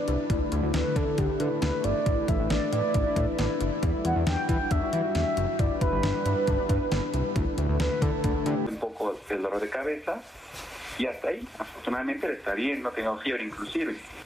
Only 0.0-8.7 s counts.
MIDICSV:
0, 0, Header, 1, 6, 480
1, 0, Start_track
1, 0, Tempo, 441176
1, 324, Time_signature, 4, 2, 24, 8
1, 9430, End_track
2, 0, Start_track
2, 0, Title_t, "Soft synth lead"
2, 0, Program_c, 0, 80
2, 807, Note_on_c, 0, 71, 91
2, 1048, Note_on_c, 0, 69, 85
2, 1064, Note_off_c, 0, 71, 0
2, 1286, Note_on_c, 0, 67, 89
2, 1302, Note_off_c, 0, 69, 0
2, 1526, Note_on_c, 0, 71, 92
2, 1542, Note_off_c, 0, 67, 0
2, 1758, Note_off_c, 0, 71, 0
2, 1765, Note_on_c, 0, 71, 98
2, 2004, Note_on_c, 0, 74, 104
2, 2020, Note_off_c, 0, 71, 0
2, 2486, Note_on_c, 0, 76, 109
2, 2502, Note_off_c, 0, 74, 0
2, 2718, Note_off_c, 0, 76, 0
2, 2724, Note_on_c, 0, 74, 104
2, 2948, Note_off_c, 0, 74, 0
2, 2964, Note_on_c, 0, 74, 101
2, 3881, Note_off_c, 0, 74, 0
2, 4405, Note_on_c, 0, 78, 102
2, 4513, Note_off_c, 0, 78, 0
2, 4645, Note_on_c, 0, 79, 108
2, 4868, Note_off_c, 0, 79, 0
2, 4884, Note_on_c, 0, 79, 101
2, 5125, Note_on_c, 0, 76, 104
2, 5141, Note_off_c, 0, 79, 0
2, 5598, Note_off_c, 0, 76, 0
2, 5604, Note_on_c, 0, 76, 102
2, 6086, Note_on_c, 0, 74, 100
2, 6102, Note_off_c, 0, 76, 0
2, 6320, Note_off_c, 0, 74, 0
2, 6327, Note_on_c, 0, 71, 93
2, 7722, Note_off_c, 0, 71, 0
2, 8485, Note_on_c, 0, 71, 107
2, 8723, Note_on_c, 0, 69, 102
2, 8739, Note_off_c, 0, 71, 0
2, 9203, Note_on_c, 0, 67, 97
2, 9220, Note_off_c, 0, 69, 0
2, 9430, Note_off_c, 0, 67, 0
2, 9430, End_track
3, 0, Start_track
3, 0, Title_t, "Synth pluck"
3, 0, Program_c, 1, 84
3, 84, Note_on_c, 1, 64, 77
3, 213, Note_off_c, 1, 64, 0
3, 325, Note_on_c, 1, 64, 95
3, 453, Note_off_c, 1, 64, 0
3, 564, Note_on_c, 1, 64, 82
3, 693, Note_off_c, 1, 64, 0
3, 804, Note_on_c, 1, 62, 81
3, 933, Note_off_c, 1, 62, 0
3, 1045, Note_on_c, 1, 64, 82
3, 1173, Note_off_c, 1, 64, 0
3, 1283, Note_on_c, 1, 62, 87
3, 1348, Note_off_c, 1, 62, 0
3, 1405, Note_on_c, 1, 62, 74
3, 1469, Note_off_c, 1, 62, 0
3, 1525, Note_on_c, 1, 64, 79
3, 1653, Note_off_c, 1, 64, 0
3, 1764, Note_on_c, 1, 62, 80
3, 1892, Note_off_c, 1, 62, 0
3, 2004, Note_on_c, 1, 64, 78
3, 2132, Note_off_c, 1, 64, 0
3, 2242, Note_on_c, 1, 64, 95
3, 2371, Note_off_c, 1, 64, 0
3, 2482, Note_on_c, 1, 64, 77
3, 2611, Note_off_c, 1, 64, 0
3, 2724, Note_on_c, 1, 62, 86
3, 2852, Note_off_c, 1, 62, 0
3, 2963, Note_on_c, 1, 64, 83
3, 3091, Note_off_c, 1, 64, 0
3, 3203, Note_on_c, 1, 62, 88
3, 3268, Note_off_c, 1, 62, 0
3, 3323, Note_on_c, 1, 62, 74
3, 3388, Note_off_c, 1, 62, 0
3, 3443, Note_on_c, 1, 64, 78
3, 3572, Note_off_c, 1, 64, 0
3, 3684, Note_on_c, 1, 62, 86
3, 3812, Note_off_c, 1, 62, 0
3, 3923, Note_on_c, 1, 64, 76
3, 4052, Note_off_c, 1, 64, 0
3, 4163, Note_on_c, 1, 64, 94
3, 4291, Note_off_c, 1, 64, 0
3, 4402, Note_on_c, 1, 64, 81
3, 4531, Note_off_c, 1, 64, 0
3, 4643, Note_on_c, 1, 62, 87
3, 4771, Note_off_c, 1, 62, 0
3, 4883, Note_on_c, 1, 64, 82
3, 5012, Note_off_c, 1, 64, 0
3, 5123, Note_on_c, 1, 62, 89
3, 5188, Note_off_c, 1, 62, 0
3, 5244, Note_on_c, 1, 62, 71
3, 5308, Note_off_c, 1, 62, 0
3, 5364, Note_on_c, 1, 64, 83
3, 5492, Note_off_c, 1, 64, 0
3, 5603, Note_on_c, 1, 62, 82
3, 5732, Note_off_c, 1, 62, 0
3, 5845, Note_on_c, 1, 64, 79
3, 5973, Note_off_c, 1, 64, 0
3, 6084, Note_on_c, 1, 64, 96
3, 6212, Note_off_c, 1, 64, 0
3, 6324, Note_on_c, 1, 64, 79
3, 6452, Note_off_c, 1, 64, 0
3, 6564, Note_on_c, 1, 62, 81
3, 6693, Note_off_c, 1, 62, 0
3, 6804, Note_on_c, 1, 64, 82
3, 6932, Note_off_c, 1, 64, 0
3, 7044, Note_on_c, 1, 62, 89
3, 7108, Note_off_c, 1, 62, 0
3, 7164, Note_on_c, 1, 62, 75
3, 7228, Note_off_c, 1, 62, 0
3, 7284, Note_on_c, 1, 64, 81
3, 7413, Note_off_c, 1, 64, 0
3, 7525, Note_on_c, 1, 62, 82
3, 7653, Note_off_c, 1, 62, 0
3, 7764, Note_on_c, 1, 64, 79
3, 7892, Note_off_c, 1, 64, 0
3, 8005, Note_on_c, 1, 64, 93
3, 8133, Note_off_c, 1, 64, 0
3, 8244, Note_on_c, 1, 64, 81
3, 8372, Note_off_c, 1, 64, 0
3, 8485, Note_on_c, 1, 62, 86
3, 8613, Note_off_c, 1, 62, 0
3, 8725, Note_on_c, 1, 64, 85
3, 8853, Note_off_c, 1, 64, 0
3, 8965, Note_on_c, 1, 62, 86
3, 9029, Note_off_c, 1, 62, 0
3, 9084, Note_on_c, 1, 62, 71
3, 9149, Note_off_c, 1, 62, 0
3, 9206, Note_on_c, 1, 64, 83
3, 9334, Note_off_c, 1, 64, 0
3, 9430, End_track
4, 0, Start_track
4, 0, Title_t, "Analog synth pad"
4, 0, Program_c, 2, 89
4, 0, Note_on_c, 2, 55, 85
4, 0, Note_on_c, 2, 62, 78
4, 0, Note_on_c, 2, 71, 90
4, 287, Note_off_c, 2, 55, 0
4, 305, Note_off_c, 2, 62, 0
4, 305, Note_off_c, 2, 71, 0
4, 323, Note_on_c, 2, 57, 80
4, 324, Note_on_c, 2, 64, 94
4, 325, Note_on_c, 2, 50, 83
4, 2225, Note_off_c, 2, 50, 0
4, 2247, Note_on_c, 2, 71, 93
4, 4125, Note_off_c, 2, 57, 0
4, 4146, Note_off_c, 2, 71, 0
4, 4165, Note_on_c, 2, 55, 86
4, 4166, Note_on_c, 2, 66, 95
4, 6041, Note_off_c, 2, 64, 0
4, 6066, Note_off_c, 2, 66, 0
4, 6085, Note_on_c, 2, 62, 79
4, 6086, Note_on_c, 2, 71, 97
4, 7966, Note_off_c, 2, 55, 0
4, 7986, Note_off_c, 2, 62, 0
4, 7986, Note_off_c, 2, 71, 0
4, 8005, Note_on_c, 2, 50, 90
4, 8005, Note_on_c, 2, 57, 82
4, 8005, Note_on_c, 2, 64, 91
4, 9430, Note_off_c, 2, 50, 0
4, 9430, Note_off_c, 2, 57, 0
4, 9430, Note_off_c, 2, 64, 0
4, 9430, End_track
5, 0, Start_track
5, 0, Title_t, "Analog synth bass"
5, 0, Program_c, 3, 38
5, 84, Note_on_c, 3, 36, 86
5, 181, Note_off_c, 3, 36, 0
5, 325, Note_on_c, 3, 38, 105
5, 421, Note_off_c, 3, 38, 0
5, 564, Note_on_c, 3, 38, 100
5, 661, Note_off_c, 3, 38, 0
5, 684, Note_on_c, 3, 38, 99
5, 781, Note_off_c, 3, 38, 0
5, 803, Note_on_c, 3, 38, 105
5, 900, Note_off_c, 3, 38, 0
5, 1043, Note_on_c, 3, 50, 102
5, 1140, Note_off_c, 3, 50, 0
5, 1286, Note_on_c, 3, 38, 113
5, 1382, Note_off_c, 3, 38, 0
5, 1522, Note_on_c, 3, 50, 95
5, 1620, Note_off_c, 3, 50, 0
5, 1763, Note_on_c, 3, 38, 98
5, 1860, Note_off_c, 3, 38, 0
5, 2004, Note_on_c, 3, 31, 89
5, 2101, Note_off_c, 3, 31, 0
5, 2245, Note_on_c, 3, 33, 108
5, 2341, Note_off_c, 3, 33, 0
5, 2484, Note_on_c, 3, 33, 99
5, 2581, Note_off_c, 3, 33, 0
5, 2604, Note_on_c, 3, 33, 101
5, 2701, Note_off_c, 3, 33, 0
5, 2724, Note_on_c, 3, 33, 97
5, 2821, Note_off_c, 3, 33, 0
5, 2965, Note_on_c, 3, 45, 98
5, 3062, Note_off_c, 3, 45, 0
5, 3205, Note_on_c, 3, 33, 100
5, 3302, Note_off_c, 3, 33, 0
5, 3441, Note_on_c, 3, 45, 99
5, 3539, Note_off_c, 3, 45, 0
5, 3686, Note_on_c, 3, 33, 96
5, 3782, Note_off_c, 3, 33, 0
5, 3924, Note_on_c, 3, 30, 88
5, 4021, Note_off_c, 3, 30, 0
5, 4164, Note_on_c, 3, 40, 112
5, 4261, Note_off_c, 3, 40, 0
5, 4404, Note_on_c, 3, 40, 92
5, 4501, Note_off_c, 3, 40, 0
5, 4523, Note_on_c, 3, 40, 100
5, 4620, Note_off_c, 3, 40, 0
5, 4643, Note_on_c, 3, 40, 102
5, 4740, Note_off_c, 3, 40, 0
5, 4883, Note_on_c, 3, 52, 97
5, 4980, Note_off_c, 3, 52, 0
5, 5125, Note_on_c, 3, 40, 104
5, 5221, Note_off_c, 3, 40, 0
5, 5363, Note_on_c, 3, 52, 95
5, 5460, Note_off_c, 3, 52, 0
5, 5603, Note_on_c, 3, 40, 95
5, 5700, Note_off_c, 3, 40, 0
5, 5843, Note_on_c, 3, 30, 86
5, 5940, Note_off_c, 3, 30, 0
5, 6084, Note_on_c, 3, 31, 107
5, 6181, Note_off_c, 3, 31, 0
5, 6323, Note_on_c, 3, 31, 101
5, 6421, Note_off_c, 3, 31, 0
5, 6444, Note_on_c, 3, 31, 106
5, 6541, Note_off_c, 3, 31, 0
5, 6563, Note_on_c, 3, 31, 106
5, 6660, Note_off_c, 3, 31, 0
5, 6803, Note_on_c, 3, 43, 88
5, 6900, Note_off_c, 3, 43, 0
5, 7046, Note_on_c, 3, 31, 106
5, 7142, Note_off_c, 3, 31, 0
5, 7282, Note_on_c, 3, 43, 92
5, 7380, Note_off_c, 3, 43, 0
5, 7523, Note_on_c, 3, 31, 105
5, 7620, Note_off_c, 3, 31, 0
5, 7763, Note_on_c, 3, 36, 87
5, 7860, Note_off_c, 3, 36, 0
5, 8005, Note_on_c, 3, 38, 106
5, 8101, Note_off_c, 3, 38, 0
5, 8244, Note_on_c, 3, 38, 103
5, 8341, Note_off_c, 3, 38, 0
5, 8365, Note_on_c, 3, 38, 99
5, 8461, Note_off_c, 3, 38, 0
5, 8484, Note_on_c, 3, 38, 117
5, 8581, Note_off_c, 3, 38, 0
5, 8724, Note_on_c, 3, 50, 104
5, 8821, Note_off_c, 3, 50, 0
5, 8966, Note_on_c, 3, 38, 102
5, 9062, Note_off_c, 3, 38, 0
5, 9204, Note_on_c, 3, 50, 97
5, 9301, Note_off_c, 3, 50, 0
5, 9430, End_track
6, 0, Start_track
6, 0, Title_t, "Drums"
6, 84, Note_on_c, 9, 42, 76
6, 192, Note_off_c, 9, 42, 0
6, 324, Note_on_c, 9, 36, 113
6, 325, Note_on_c, 9, 42, 72
6, 433, Note_off_c, 9, 36, 0
6, 433, Note_off_c, 9, 42, 0
6, 564, Note_on_c, 9, 42, 79
6, 673, Note_off_c, 9, 42, 0
6, 803, Note_on_c, 9, 42, 59
6, 804, Note_on_c, 9, 38, 114
6, 912, Note_off_c, 9, 42, 0
6, 913, Note_off_c, 9, 38, 0
6, 1043, Note_on_c, 9, 36, 89
6, 1046, Note_on_c, 9, 42, 81
6, 1152, Note_off_c, 9, 36, 0
6, 1155, Note_off_c, 9, 42, 0
6, 1282, Note_on_c, 9, 42, 80
6, 1285, Note_on_c, 9, 36, 93
6, 1391, Note_off_c, 9, 42, 0
6, 1394, Note_off_c, 9, 36, 0
6, 1523, Note_on_c, 9, 42, 74
6, 1631, Note_off_c, 9, 42, 0
6, 1762, Note_on_c, 9, 42, 70
6, 1765, Note_on_c, 9, 38, 102
6, 1871, Note_off_c, 9, 42, 0
6, 1874, Note_off_c, 9, 38, 0
6, 2002, Note_on_c, 9, 42, 77
6, 2111, Note_off_c, 9, 42, 0
6, 2244, Note_on_c, 9, 36, 116
6, 2244, Note_on_c, 9, 42, 73
6, 2352, Note_off_c, 9, 42, 0
6, 2353, Note_off_c, 9, 36, 0
6, 2484, Note_on_c, 9, 36, 96
6, 2484, Note_on_c, 9, 42, 82
6, 2592, Note_off_c, 9, 36, 0
6, 2593, Note_off_c, 9, 42, 0
6, 2723, Note_on_c, 9, 42, 59
6, 2724, Note_on_c, 9, 38, 113
6, 2832, Note_off_c, 9, 42, 0
6, 2833, Note_off_c, 9, 38, 0
6, 2966, Note_on_c, 9, 42, 80
6, 3075, Note_off_c, 9, 42, 0
6, 3202, Note_on_c, 9, 42, 80
6, 3206, Note_on_c, 9, 36, 96
6, 3311, Note_off_c, 9, 42, 0
6, 3314, Note_off_c, 9, 36, 0
6, 3441, Note_on_c, 9, 36, 85
6, 3443, Note_on_c, 9, 42, 76
6, 3550, Note_off_c, 9, 36, 0
6, 3552, Note_off_c, 9, 42, 0
6, 3683, Note_on_c, 9, 42, 69
6, 3686, Note_on_c, 9, 38, 98
6, 3792, Note_off_c, 9, 42, 0
6, 3795, Note_off_c, 9, 38, 0
6, 3923, Note_on_c, 9, 42, 80
6, 4032, Note_off_c, 9, 42, 0
6, 4164, Note_on_c, 9, 36, 115
6, 4164, Note_on_c, 9, 42, 74
6, 4273, Note_off_c, 9, 36, 0
6, 4273, Note_off_c, 9, 42, 0
6, 4404, Note_on_c, 9, 42, 78
6, 4513, Note_off_c, 9, 42, 0
6, 4642, Note_on_c, 9, 42, 61
6, 4643, Note_on_c, 9, 38, 114
6, 4751, Note_off_c, 9, 42, 0
6, 4752, Note_off_c, 9, 38, 0
6, 4883, Note_on_c, 9, 36, 86
6, 4886, Note_on_c, 9, 42, 83
6, 4992, Note_off_c, 9, 36, 0
6, 4994, Note_off_c, 9, 42, 0
6, 5122, Note_on_c, 9, 42, 81
6, 5125, Note_on_c, 9, 36, 94
6, 5231, Note_off_c, 9, 42, 0
6, 5234, Note_off_c, 9, 36, 0
6, 5362, Note_on_c, 9, 42, 77
6, 5471, Note_off_c, 9, 42, 0
6, 5602, Note_on_c, 9, 42, 71
6, 5605, Note_on_c, 9, 38, 99
6, 5711, Note_off_c, 9, 42, 0
6, 5714, Note_off_c, 9, 38, 0
6, 5843, Note_on_c, 9, 42, 79
6, 5952, Note_off_c, 9, 42, 0
6, 6084, Note_on_c, 9, 36, 120
6, 6084, Note_on_c, 9, 42, 73
6, 6192, Note_off_c, 9, 42, 0
6, 6193, Note_off_c, 9, 36, 0
6, 6323, Note_on_c, 9, 36, 96
6, 6324, Note_on_c, 9, 42, 79
6, 6432, Note_off_c, 9, 36, 0
6, 6433, Note_off_c, 9, 42, 0
6, 6563, Note_on_c, 9, 42, 60
6, 6564, Note_on_c, 9, 38, 120
6, 6672, Note_off_c, 9, 42, 0
6, 6673, Note_off_c, 9, 38, 0
6, 6806, Note_on_c, 9, 42, 83
6, 6915, Note_off_c, 9, 42, 0
6, 7043, Note_on_c, 9, 42, 78
6, 7046, Note_on_c, 9, 36, 93
6, 7152, Note_off_c, 9, 42, 0
6, 7154, Note_off_c, 9, 36, 0
6, 7282, Note_on_c, 9, 36, 86
6, 7283, Note_on_c, 9, 42, 77
6, 7390, Note_off_c, 9, 36, 0
6, 7392, Note_off_c, 9, 42, 0
6, 7524, Note_on_c, 9, 42, 69
6, 7527, Note_on_c, 9, 38, 101
6, 7633, Note_off_c, 9, 42, 0
6, 7636, Note_off_c, 9, 38, 0
6, 7764, Note_on_c, 9, 42, 79
6, 7873, Note_off_c, 9, 42, 0
6, 8005, Note_on_c, 9, 36, 114
6, 8005, Note_on_c, 9, 42, 72
6, 8114, Note_off_c, 9, 36, 0
6, 8114, Note_off_c, 9, 42, 0
6, 8245, Note_on_c, 9, 42, 81
6, 8354, Note_off_c, 9, 42, 0
6, 8483, Note_on_c, 9, 42, 62
6, 8485, Note_on_c, 9, 38, 118
6, 8592, Note_off_c, 9, 42, 0
6, 8593, Note_off_c, 9, 38, 0
6, 8724, Note_on_c, 9, 36, 93
6, 8727, Note_on_c, 9, 42, 82
6, 8833, Note_off_c, 9, 36, 0
6, 8836, Note_off_c, 9, 42, 0
6, 8964, Note_on_c, 9, 42, 76
6, 8966, Note_on_c, 9, 36, 92
6, 9073, Note_off_c, 9, 42, 0
6, 9075, Note_off_c, 9, 36, 0
6, 9204, Note_on_c, 9, 42, 79
6, 9313, Note_off_c, 9, 42, 0
6, 9430, End_track
0, 0, End_of_file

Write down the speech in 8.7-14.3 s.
un poco el dolor de cabeza, y hasta ahí, afortunadamente está bien, no tengo fiebre inclusive.